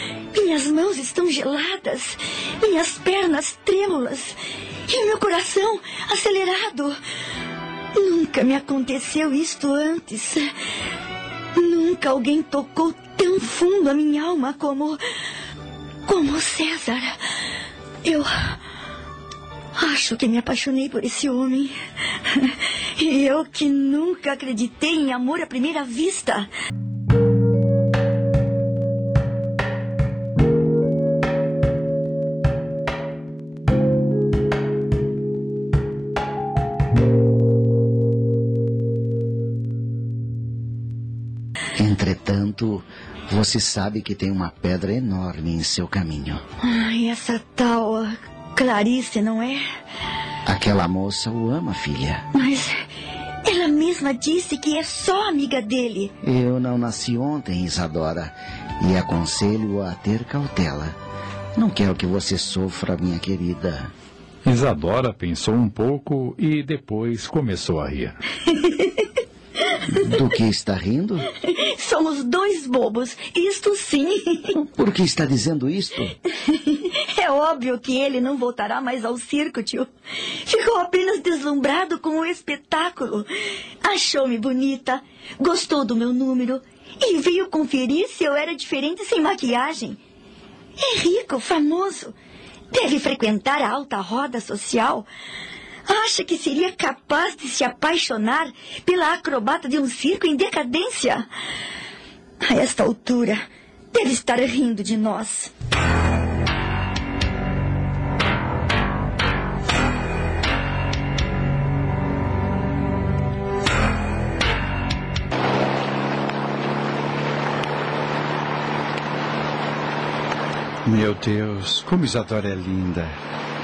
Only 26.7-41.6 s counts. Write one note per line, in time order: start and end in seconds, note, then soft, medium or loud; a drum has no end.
26.70 27.05 A#2 medium
26.70 27.05 F3 medium
26.70 27.06 G3 medium
26.70 27.06 C#4 medium
26.70 27.07 C#5 medium
26.70 cajon slap soft
26.94 cajon slap soft
27.08 30.34 A#2 medium
27.08 30.35 F3 medium
27.08 30.35 G3 soft
27.08 30.36 C#4 medium
27.08 27.48 A#4 medium
27.08 cajon bass loud
27.13 30.36 A#4 medium
27.36 cajon slap soft
27.53 30.36 C#5 medium
27.53 cajon slap soft
27.78 cajon slap soft
27.94 cajon slap loud
27.94 cajon slap medium
28.17 cajon slap soft
28.34 cajon bass medium
28.60 cajon slap soft
28.77 cajon slap soft
28.98 cajon slap soft
29.15 cajon bass medium
29.42 cajon slap soft
29.59 cajon slap loud
29.59 cajon slap medium
29.83 cajon slap soft
29.99 cajon bass medium
30.24 cajon slap soft
30.36 33.62 D#3 medium
30.36 33.63 A#3 medium
30.36 33.63 C#4 medium
30.36 33.64 F4 medium
30.36 cajon bass loud
30.41 33.65 G#4 medium
30.41 30.77 A#4 medium
30.65 cajon slap soft
30.82 33.06 C#5 medium
30.82 cajon slap soft
31.07 cajon slap soft
31.23 cajon slap loud
31.23 cajon slap medium
31.46 cajon slap soft
31.63 cajon bass medium
31.89 cajon slap soft
32.05 cajon slap soft
32.27 cajon slap soft
32.44 cajon bass medium
32.71 cajon slap soft
32.87 cajon slap loud
32.87 cajon slap medium
33.12 cajon slap soft
33.28 cajon slap soft
33.52 cajon slap soft
33.68 36.93 C#3 medium
33.68 36.93 G#3 medium
33.68 36.94 C4 medium
33.68 34.06 C5 medium
33.68 cajon bass loud
33.72 36.94 D#4 medium
33.72 36.95 F4 medium
33.95 cajon slap soft
34.11 36.94 G#4 medium
34.11 cajon slap soft
34.33 cajon bass medium
34.52 cajon slap loud
34.52 cajon slap medium
34.75 cajon slap soft
34.92 cajon bass medium
35.18 cajon slap soft
35.34 cajon slap soft
35.56 cajon slap soft
35.73 cajon bass medium
35.99 cajon slap soft
36.16 36.38 G#5 medium
36.16 cajon slap loud
36.16 cajon slap medium
36.37 36.54 G5 medium
36.37 cajon slap soft
36.55 36.93 F5 medium
36.55 cajon bass medium
36.80 cajon bass medium
36.91 40.19 A#2 medium
36.91 40.22 A#3 medium
36.96 40.24 C#4 medium
36.96 40.27 G4 medium
36.96 39.40 A#4 medium
36.96 cajon bass medium
36.96 cajon slap medium
37.01 40.29 C5 medium